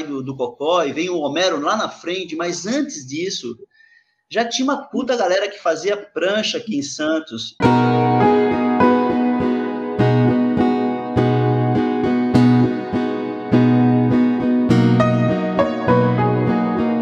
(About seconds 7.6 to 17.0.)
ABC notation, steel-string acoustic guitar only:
X:1
M:4/4
L:1/8
Q:"Swing 16ths" 1/4=102
K:B
V:1 name="Steel-string acoustic guitar"
[B,,G,B,DF]2 [G,B,DF] [B,DF] [G,B,DF] [B,DF] [G,B,DF]2 | [B,,G,B,DF] [B,DF] [G,B,DF]2 [B,,G,B,DF]2 [G,B,DF] [B,DF] | [B,,G,B,DF] [B,DF] [G,B,DF]2 [B,,G,B,DF]2 [G,B,DF] [B,DF] | [B,,F,A,DF]2 [F,A,DF] [A,DF] [B,,F,A,DF]2 [F,A,DF] [A,DF] |]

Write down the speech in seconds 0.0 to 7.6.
do, do Cocó e vem o Homero lá na frente, mas antes disso, já tinha uma puta galera que fazia prancha aqui em Santos.